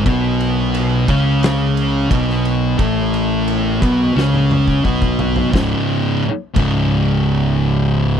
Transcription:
<<
  \new Staff \with { instrumentName = "Distorted electric guitar" } { \clef bass \time 4/4 \key a \lydian \tempo 4 = 88 <b, b>4. <cis cis'>4. <b, b>4 | <a, a>4. <b, b>8 <cis cis'>4 <b, b>4 | <cis, gis, cis>8 r4 <cis, gis, cis>2~ <cis, gis, cis>8 | }
  \new Staff \with { instrumentName = "Distorted electric guitar" } { \clef bass \time 4/4 \key a \lydian <b, b>4. <cis cis'>4. <b, b>4 | <a, a>4. <b, b>8 <cis cis'>4 <b, b>4 | <cis, gis, cis>8 r4 <cis, gis, cis>2~ <cis, gis, cis>8 | }
  \new Staff \with { instrumentName = "Fingered electric bass" } { \clef bass \time 4/4 \key a \lydian b,,4. cis,4. b,,4 | a,,4. b,,8 cis,4 b,,4 | cis,,8 r4 cis,,2~ cis,,8 | }
  \new DrumStaff \with { instrumentName = "Drums" } \drummode { \time 4/4 <bd cymr>8 cymr8 cymr8 <bd cymr>8 <cymr sn>8 cymr8 <bd cymr>16 sn16 cymr8 | <bd cymr>8 cymr8 cymr8 <bd cymr>8 sn16 tommh16 toml16 bd16 bd16 bd16 tomfh16 tomfh16 | <bd sn>4 r8 <cymc bd>8 r4 r4 | }
>>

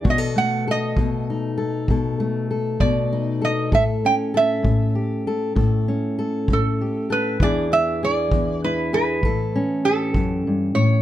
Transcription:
<<
  \new Staff \with { instrumentName = "Resonator guitar played with a steel bar" } { \time 12/8 \key a \major \tempo 4. = 65 dis''8 fis''8 dis''4 r2 r8 d''4 dis''8 | e''8 g''8 e''4 r2 r8 a'4 b'8 | d''8 e''8 d''4 b'8 b'4 r8 a'4. cis''8 | }
  \new Staff \with { instrumentName = "Steel-string acoustic guitar" } { \time 12/8 \key a \major << { fis'16 a'16 a8 a'4 dis'8 a'8 a'8 a8 a'4 dis'8 a'8 | a'8 cis'8 a'4 g'8 a'8 a'8 cis'8 a'4 g'8 a'8 | <e d' e' gis'>8 d'8 gis'4 e'8 gis'8 a'8 cis'8 g'2 | } \\ { b,4. b,4. b,4. b,4. | a,4. a,4. a,4. a,4. | e,4. e,4. a,4. fis,8 g,8 a,8 | } >> }
  \new DrumStaff \with { instrumentName = "Drums" } \drummode { \time 12/8 bd4. bd4. bd4. bd4. | bd4. bd4. bd4. bd4. | bd4. bd4. bd4. bd4. | }
>>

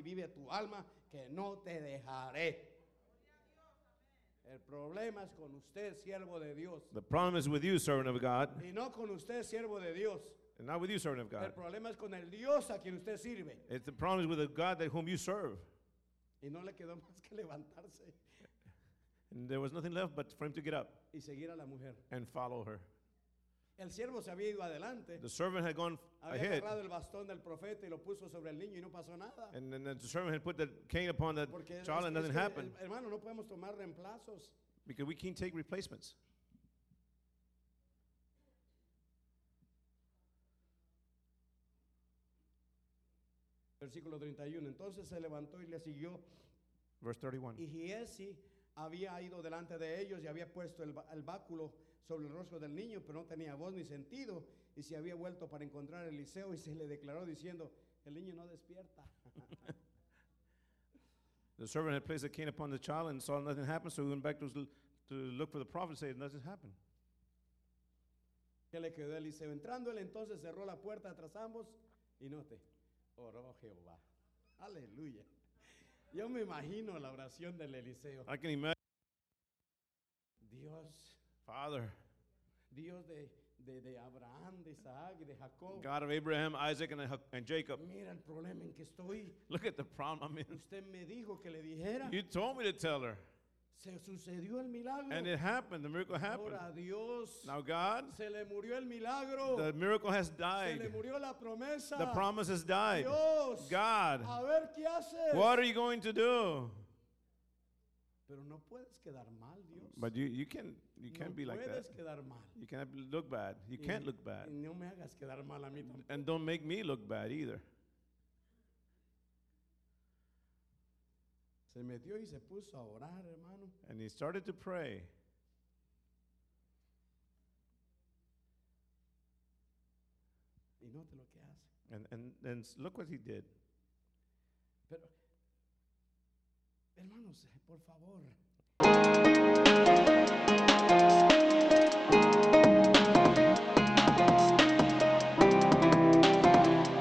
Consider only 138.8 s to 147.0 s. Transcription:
<<
  \new Staff \with { instrumentName = "Nylon-string guitar" } { \time 4/4 \key aes \major \tempo 4 = 146 <aes aes'>4 <ees' ees''>4 <aes aes'>8 <f f'>8 <ees' ees''>8 r8 | <aes aes'>4 <f f'>4 <ees' ees''>4 <ees' ees''>8 r8 | <aes aes'>4 <ees' ees''>4 <aes aes'>8 <f f'>8 <ees' ees''>8 r8 | <aes aes'>4 <f f'>4 <ees' ees''>4 <ees' ees''>8 r8 |
<g g'>4 <e e'>4 <g g'>8 <f f'>8 <e e'>8 r8 | }
  \new Staff \with { instrumentName = "Grand piano" } { \time 4/4 \key aes \major <ees aes bes aes'>1~ | <ees aes bes aes'>1 | <ees aes bes aes'>1~ | <ees aes bes aes'>1 |
<e g c' g'>1 | }
  \new Staff \with { instrumentName = "808-style bass" } { \clef bass \time 4/4 \key aes \major r1 | r1 | r4 r16 c,4~ c,16 f,,16 f,,8 c,16 r8 | f,,8. f,,8 f,,4~ f,,16 f,,4. |
f,,8. f,,8 f,,4~ f,,16 f,,16 f,,4~ f,,16 | }
  \new DrumStaff \with { instrumentName = "Drums" } \drummode { \time 4/4 hh16 hh16 hh16 hh16 hh16 hh8 hh16 <hh sn>16 hh16 hh16 hh16 hh8 hh8 | hh16 hh16 <hh sn>16 hh16 hh16 hh16 hho16 hh16 <hh sn>16 hh16 hh16 hh16 hh32 hh32 hh32 hh32 hh8 | hh16 hh16 hh16 hh16 hh16 <hh bd>8 hh16 <hh sn>16 hh16 <hh bd>16 <hh bd>16 hh8 hh8 | <hh bd>16 hh16 <hh sn>16 <hh bd>16 hh16 <hh bd>16 hho16 hh16 <hh sn>16 hh16 <hh bd>16 hh16 hh8 hh8 |
<hh bd>16 hh16 hh16 <hh bd>16 hh16 <hh bd>8 hh16 <hh sn>16 hh16 <hh bd>16 <hh bd>16 hh8 hh8 | }
>>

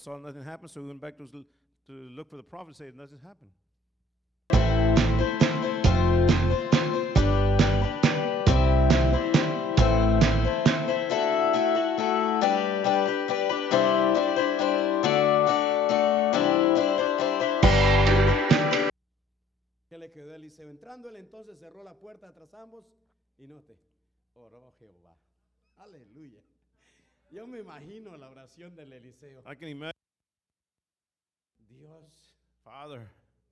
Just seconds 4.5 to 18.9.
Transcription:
<<
  \new Staff \with { instrumentName = "Twelve-string acoustic guitar" } { \time 3/4 \key g \major \tempo 4 = 137 <a, e a c' e' c''>4 <a c' e' c''>8 <a c' e' c''>8 <a c' e' c''>8 <a c' e' c''>8 | <f a c' f' c''>4 <a c' f' c''>8 <c' f' c''>8 <a c' f' c''>8 <c' f' c''>8 | <g d' g' b'>4 <g d' g' b'>8 <d' g' b'>8 <g d' g' b'>4 | <c e g c' e' c''>4 <g c' e' c''>8 <g c' e' c''>8 <g c' e' c''>4 |
<a, e a c' e' c''>4 <a c' e' c''>8 <a c' e' c''>8 <a c' e' c''>8 <a c' e' c''>8 | <d a e' fis' a'>4 <a e' fis' a'>8 <e' fis' a'>8 <a e' fis' a'>4 | <g d' g' b'>4 <g d' g' b'>8 <d' g' b'>8 <g d' g' b'>8 <d' g' b'>8 | <c e g d' e' c''>4 <g d' e' c''>8 <g d' e' c''>8 <g d' e' c''>4 |
<d a d' fis' d''>4 <a d' fis' d''>4 <a d' fis' d''>4 | <c e g d' e' c''>4 <g d' e' c''>8 <g d' e' c''>8 <g d' e' c''>8 <g d' e' c''>8 | <g d' g' b'>4 <g d' g' b'>8 <d' g' b'>8 <g d' g' b'>8 <d' g' b'>8 | }
  \new Staff \with { instrumentName = "Picked electric bass" } { \clef bass \time 3/4 \key g \major a,,2 r4 | f,,2 r4 | g,,2 r4 | c,2 r4 |
a,,2 r4 | r2. | r2. | r2. |
r2. | r2. | g,,2 r4 | }
  \new DrumStaff \with { instrumentName = "Drums" } \drummode { \time 3/4 <hh bd>4 <hh sn>4 <hh sn>4 | <hh bd>4 <hh sn>4 <hh sn>4 | <hh bd>4 <hh sn>4 <hh sn>4 | <hh bd>4 <hh sn>4 <hh sn>4 |
<hh bd>4 <hh sn>4 <hh sn>4 | r4 r4 r4 | r4 r4 r4 | r4 r4 r4 |
r4 r4 r4 | r4 r4 r4 | <cymc bd>4 cymr4 <cymr sn>8 cymr8 | }
>>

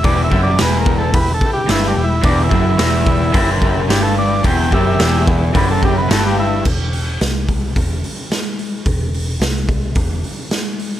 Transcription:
<<
  \new Staff \with { instrumentName = "Transistor combo organ" } { \time 4/4 \key e \minor \tempo 4 = 109 \tuplet 3/2 { d''8 e''8 d''8 b'8 ais'8 a'8 b'8 a'8 g'8 e'8 g'8 e'8 } | \tuplet 3/2 { d'8 e'4~ } e'4~ e'16 r8. g'16 a'16 d''8 | g''8 <g' e''>4 r8 b'16 a'16 g'16 b'16 a'16 g'16 e'8 | r1 |
r1 | }
  \new Staff \with { instrumentName = "Transistor combo organ" } { \time 4/4 \key e \minor <e' g' b'>8 <e' g' b'>8 <e' g' b'>8 <e' g' b'>8 <e' g' b'>8 <e' g' b'>8 <e' g' b'>8 <e' g' b'>8 | <e' g' b'>8 <e' g' b'>8 <e' g' b'>8 <e' g' b'>8 <e' g' b'>8 <e' g' b'>8 <e' g' b'>8 <e' g' b'>8 | <e' g' b'>8 <e' g' b'>8 <e' g' b'>8 <e' g' b'>8 <e' g' d''>8 <e' g' b'>8 <e' g' b'>8 <e' g' b'>8 | r1 |
r1 | }
  \new Staff \with { instrumentName = "Overdriven electric guitar" } { \clef bass \time 4/4 \key e \minor e,8 fis,8 e,4 e,8 r8 g,8 e,8 | e,8 fis,8 e,4 fis,4 g,4 | e,8 fis,8 e,4 fis,4 g,4 | r1 |
r1 | }
  \new Staff \with { instrumentName = "Picked electric bass" } { \clef bass \time 4/4 \key e \minor e,,8 fis,,8 e,,4 e,,8 r8 g,,8 e,,8 | e,,8 fis,,8 e,,4 fis,,4 g,,4 | e,,8 fis,,8 e,,4 fis,,4 g,,4 | e,,4 c,4 e,,8 r4. |
e,,4 c,4 e,,8 r4. | }
  \new DrumStaff \with { instrumentName = "Drums" } \drummode { \time 4/4 <hho bd>8 bd8 <hho sn>8 bd8 <hho bd>8 bd8 <hho sn>16 sn8. | <hho bd>8 bd8 <hho sn>8 bd8 <hho bd>8 bd8 <hho sn>4 | <hho bd>8 bd8 <hho sn>8 bd8 <hho bd>8 bd8 <hho sn>4 | <cymc bd>8 hho8 <hho sn>8 <hho bd>8 <hho bd>8 hho8 <hho sn>8 hho8 |
<hho bd>8 hho8 <hho sn>8 <hho bd>8 <hho bd>8 hho8 <hho sn>8 hho8 | }
>>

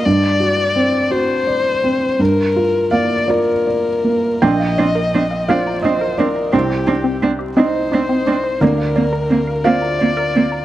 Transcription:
<<
  \new Staff \with { instrumentName = "Violin" } { \time 6/8 \key bes \major \tempo 4. = 57 d''4. c''4. | bes'4 d''8 bes'4. | ees''4. d''8 c''8 bes'8 | g'4 r8 c''4. |
bes'4. d''4. | }
  \new Staff \with { instrumentName = "Synth pluck" } { \time 6/8 \key bes \major r2. | r2. | bes'16 f''16 d''16 bes'16 r16 f''16 bes'16 bes''16 d''16 bes'16 r16 bes''16 | c'16 g'16 ees'16 c'16 r16 g'16 c'16 c''16 ees'16 c'16 r16 c''16 |
bes'16 f''16 d''16 bes'16 r16 f''16 bes'16 bes''16 d''16 bes'16 r16 bes''16 | }
  \new Staff \with { instrumentName = "Felt piano" } { \time 6/8 \key bes \major << { r2. | r4 f''8 d''4. | g''4. f''8 ees''8 d''8 | c''4 r8 ees''4. |
d''4. f''4. | } \\ { g,8 fis'8 c'8 fis'8 d''8 c'8 | g,8 f'8 bes8 f'8 d''8 bes8 | bes,,4. <f' c''>4. | c,4. ees'4. |
d,4. <f' c''>4. | } >> }
  \new Staff \with { instrumentName = "Viola" } { \time 6/8 \key bes \major r2. | r2. | d'8 d'8 d'8 d'8 d'8 d'8 | d'8 d'8 d'8 d'8 d'8 d'8 |
c'8 c'8 c'8 c'8 c'8 c'8 | }
  \new Staff \with { instrumentName = "Cello" } { \time 6/8 \key bes \major r2. | r2. | c'8 c'8 c'8 c'8 c'8 c'8 | c'8 c'8 c'8 c'8 c'8 c'8 |
bes8 bes8 bes8 bes8 bes8 bes8 | }
>>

